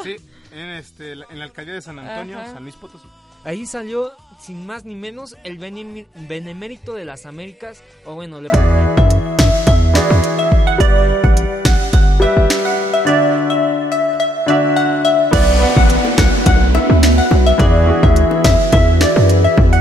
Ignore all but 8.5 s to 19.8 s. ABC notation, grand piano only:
X:1
M:4/4
L:1/8
Q:1/4=106
K:Bm
V:1 name="Grand piano"
[E,EF^G]4 z [E,EFG]3 | [G,GBd]4 z [G,GBe]3 | [D,DFe]4 z [D,DFe]3 | [B,Bdf] [B,Bdf]4 z3 |
[E,EF^G] [E,EFG]4 z3 |]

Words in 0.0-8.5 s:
Sí, en, este, en la alcaldía de San Antonio, Ajá. San Luis Potosí. Ahí salió, sin más ni menos, el benem- benemérito de las Américas, o bueno, le